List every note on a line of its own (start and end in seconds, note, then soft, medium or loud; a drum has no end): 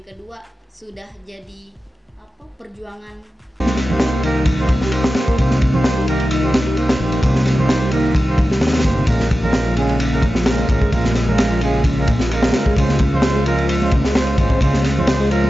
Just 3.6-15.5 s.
3.60 5.12 C2 loud
3.60 3.99 C3 medium
3.60 9.04 C3 medium
3.60 9.04 G3 medium
3.60 3.74 A#3 medium
3.60 12.73 A#3 medium
3.60 3.74 D#4 medium
3.60 9.04 D#4 medium
3.60 3.74 G4 medium
3.60 3.74 C5 medium
3.66 snare soft
3.66 high conga medium
3.77 snare soft
3.77 ride medium
3.89 4.21 A#3 medium
3.89 4.21 D#4 medium
3.89 4.21 G4 medium
3.89 4.21 C5 loud
3.89 low conga medium
4.00 snare loud
4.00 ride medium
4.13 4.22 G3 medium
4.23 4.69 D#3 medium
4.23 4.44 A#3 medium
4.23 4.44 D#4 medium
4.23 4.43 G4 medium
4.23 4.43 A#4 loud
4.23 ride medium
4.45 kick loud
4.45 ride medium
4.59 4.70 A#3 medium
4.59 4.71 D#4 medium
4.59 4.71 G4 medium
4.59 4.70 C5 loud
4.69 4.81 C3 medium
4.69 kick medium
4.69 ride medium
4.69 high conga medium
4.81 4.92 G3 medium
4.81 snare soft
4.92 5.12 A#3 medium
4.92 5.12 D#4 medium
4.92 5.12 G4 medium
4.92 5.12 C5 medium
4.92 ride medium
5.04 snare loud
5.14 5.35 A#3 medium
5.14 5.35 D#4 medium
5.14 5.35 G4 medium
5.14 5.36 C5 medium
5.14 snare loud
5.14 ride medium
5.14 high conga medium
5.28 5.38 A#3 medium
5.28 kick medium
5.38 6.97 C2 loud
5.38 5.84 C3 medium
5.38 5.59 A#3 medium
5.38 5.59 D#4 medium
5.38 5.59 G4 medium
5.38 5.59 C5 medium
5.38 kick loud
5.38 ride medium
5.51 snare soft
5.51 high conga medium
5.61 kick medium
5.61 ride medium
5.74 6.05 A#3 medium
5.74 6.05 D#4 medium
5.74 6.05 G4 medium
5.74 6.05 C5 loud
5.74 low conga medium
5.84 snare loud
5.84 ride medium
5.98 6.07 G3 medium
6.07 6.53 D#3 medium
6.07 6.28 A#3 medium
6.07 6.28 D#4 medium
6.07 6.28 G4 medium
6.07 6.28 A#4 loud
6.07 ride medium
6.20 ride soft
6.31 ride medium
6.43 6.55 A#3 medium
6.43 6.55 D#4 medium
6.43 6.55 G4 medium
6.43 6.55 C5 medium
6.54 6.65 C3 medium
6.54 snare loud
6.54 ride medium
6.54 high conga medium
6.67 6.77 G3 medium
6.77 6.97 A#3 medium
6.77 6.97 D#4 medium
6.77 6.97 G4 medium
6.77 6.97 C5 medium
6.77 ride medium
6.89 snare loud
6.89 ride medium
7.00 7.19 A#1 medium
7.00 7.20 A#3 medium
7.00 7.20 D#4 medium
7.00 7.20 G4 medium
7.00 7.20 C5 medium
7.00 high conga medium
7.12 7.22 A#3 medium
7.12 ride medium
7.23 8.62 C2 loud
7.23 7.68 C3 medium
7.23 7.43 A#3 medium
7.23 7.43 D#4 medium
7.23 7.43 G4 medium
7.23 7.43 C5 medium
7.23 kick loud
7.23 ride medium
7.35 snare soft
7.35 high conga loud
7.45 snare soft
7.45 ride medium
7.58 7.90 A#3 medium
7.58 7.90 D#4 medium
7.58 7.90 G4 medium
7.58 7.90 C5 loud
7.58 low conga medium
7.69 snare loud
7.69 ride medium
7.82 7.91 G3 medium
7.91 8.38 D#3 medium
7.91 8.13 A#3 medium
7.91 8.13 D#4 medium
7.91 8.13 G4 medium
7.91 8.13 A#4 loud
7.91 ride medium
8.15 kick loud
8.15 ride medium
8.28 8.40 A#3 medium
8.28 8.40 D#4 medium
8.28 8.40 G4 medium
8.28 8.40 C5 loud
8.38 8.51 D#3 medium
8.38 kick loud
8.38 ride medium
8.38 high conga medium
8.51 8.61 G3 medium
8.51 snare soft
8.61 8.86 D#2 medium
8.61 snare medium
8.61 ride medium
8.67 snare medium
8.67 ride medium
8.73 8.83 A#3 medium
8.73 8.83 D#4 medium
8.73 8.83 G4 medium
8.73 8.83 C5 medium
8.73 snare medium
8.73 ride medium
8.79 snare medium
8.79 ride medium
8.84 9.03 G1 medium
8.84 9.05 A#3 medium
8.84 9.04 D#4 medium
8.84 9.05 G4 medium
8.84 9.05 C5 medium
8.84 kick medium
8.84 ride medium
8.84 high conga medium
8.97 9.06 C3 loud
9.07 10.66 A#1 loud
9.07 9.53 A#2 medium
9.07 15.50 C#3 medium
9.07 9.28 G#3 medium
9.07 12.73 G#3 medium
9.07 9.28 C#4 medium
9.07 9.28 F4 medium
9.07 15.50 F4 medium
9.07 9.28 A#4 medium
9.07 kick loud
9.07 ride medium
9.20 snare soft
9.20 high conga medium
9.31 kick medium
9.31 ride medium
9.31 muted conga medium
9.43 9.74 G#3 medium
9.43 9.74 C#4 medium
9.43 9.74 F4 medium
9.43 9.74 A#4 loud
9.43 low conga medium
9.53 snare loud
9.53 ride medium
9.67 9.76 F3 medium
9.77 10.22 C#3 medium
9.77 9.97 G#3 medium
9.77 9.97 C#4 medium
9.77 9.97 F4 medium
9.77 9.97 G#4 loud
9.77 ride medium
9.77 muted conga medium
9.89 ride soft
10.00 ride medium
10.12 10.24 G#3 medium
10.12 10.24 C#4 medium
10.12 10.24 F4 medium
10.12 10.24 A#4 loud
10.12 muted conga medium
10.22 10.34 A#2 medium
10.22 kick medium
10.22 ride medium
10.22 high conga medium
10.35 10.46 F3 medium
10.35 snare medium
10.46 10.66 G#3 medium
10.46 10.66 C#4 medium
10.46 10.66 F4 medium
10.46 10.66 A#4 medium
10.46 snare loud
10.46 ride medium
10.58 ride soft
10.58 muted conga medium
10.69 10.88 G#1 medium
10.69 10.89 G#3 medium
10.69 10.89 C#4 medium
10.69 10.89 F4 medium
10.69 10.89 A#4 medium
10.69 kick loud
10.69 ride medium
10.69 high conga medium
10.82 10.92 G#3 medium
10.82 kick loud
10.92 12.51 A#1 loud
10.92 11.38 A#2 medium
10.92 11.13 G#3 medium
10.92 11.13 C#4 medium
10.92 11.13 F4 medium
10.92 11.13 A#4 medium
10.92 kick loud
10.92 ride medium
10.92 muted conga medium
11.05 snare soft
11.05 high conga medium
11.15 snare soft
11.15 ride medium
11.28 11.59 G#3 medium
11.28 11.59 C#4 medium
11.28 11.59 F4 medium
11.28 11.59 A#4 loud
11.28 low conga medium
11.38 snare loud
11.38 ride loud
11.38 muted conga medium
11.52 11.61 F3 medium
11.61 12.07 C#3 medium
11.61 11.82 G#3 medium
11.61 11.82 C#4 medium
11.61 11.82 F4 medium
11.61 11.82 G#4 loud
11.61 ride medium
11.74 muted conga soft
11.84 kick loud
11.84 ride medium
11.98 12.09 G#3 medium
11.98 12.09 C#4 medium
11.98 12.09 F4 medium
11.98 12.09 A#4 loud
12.07 12.19 A#2 medium
12.07 kick loud
12.07 ride medium
12.07 high conga medium
12.19 12.31 F3 medium
12.19 snare soft
12.19 muted conga medium
12.31 12.51 G#3 medium
12.31 12.51 C#4 medium
12.31 12.51 F4 medium
12.31 12.51 A#4 medium
12.31 ride medium
12.43 snare loud
12.53 12.74 G#3 medium
12.53 12.74 C#4 medium
12.53 12.74 F4 medium
12.53 12.74 A#4 medium
12.53 snare loud
12.53 ride medium
12.53 muted conga medium
12.53 high conga medium
12.66 12.76 G#3 medium
12.66 kick medium
12.77 14.35 C#2 loud
12.77 13.22 C#3 medium
12.77 15.50 G#3 medium
12.77 12.97 G#3 medium
12.77 12.97 C#4 medium
12.77 12.97 F4 medium
12.77 15.50 C5 medium
12.77 12.97 C5 medium
12.77 kick loud
12.77 ride loud
12.89 snare soft
12.89 high conga medium
12.99 kick loud
12.99 ride medium
12.99 muted conga medium
13.13 13.44 G#3 medium
13.13 13.44 C#4 medium
13.13 13.44 F4 medium
13.13 13.44 C5 loud
13.13 low conga medium
13.22 snare loud
13.22 ride medium
13.36 13.45 G#3 medium
13.36 muted conga medium
13.46 13.92 F3 medium
13.46 13.66 G#3 medium
13.46 13.67 C#4 medium
13.46 13.66 F4 medium
13.46 13.67 A#4 loud
13.46 ride medium
13.58 ride soft
13.69 ride medium
13.81 13.93 G#3 medium
13.81 13.93 C#4 medium
13.81 13.93 F4 medium
13.81 13.93 C5 loud
13.81 muted conga medium
13.91 14.03 C#3 medium
13.91 kick loud
13.91 ride medium
13.91 high conga medium
14.04 14.15 G#3 medium
14.04 snare medium
14.15 14.35 G#3 medium
14.15 14.35 C#4 medium
14.15 14.35 F4 medium
14.15 14.35 C5 medium
14.15 snare loud
14.15 ride medium
14.15 muted conga medium
14.27 ride soft
14.38 14.57 G#1 medium
14.38 14.59 G#3 medium
14.38 14.59 C#4 medium
14.38 14.59 F4 medium
14.38 14.59 C5 medium
14.38 kick loud
14.38 ride medium
14.38 high conga medium
14.50 14.61 C4 medium
14.50 kick loud
14.61 15.50 C#2 loud
14.61 15.07 C#3 medium
14.61 14.82 G#3 medium
14.61 14.82 C#4 medium
14.61 14.82 F4 medium
14.61 14.82 C5 medium
14.61 kick loud
14.61 ride medium
14.61 muted conga medium
14.74 snare soft
14.74 high conga medium
14.84 snare soft
14.84 ride medium
14.97 15.29 G#3 loud
14.97 15.29 C#4 medium
14.97 15.29 F4 medium
14.97 15.29 C5 loud
14.97 muted conga medium
14.97 low conga medium
15.07 snare loud
15.07 ride medium
15.20 15.30 G#3 medium
15.31 15.50 F3 medium
15.31 15.50 G#3 medium
15.31 15.50 C#4 medium
15.31 15.50 F4 medium
15.31 15.50 A#4 loud
15.31 ride medium
15.44 muted conga medium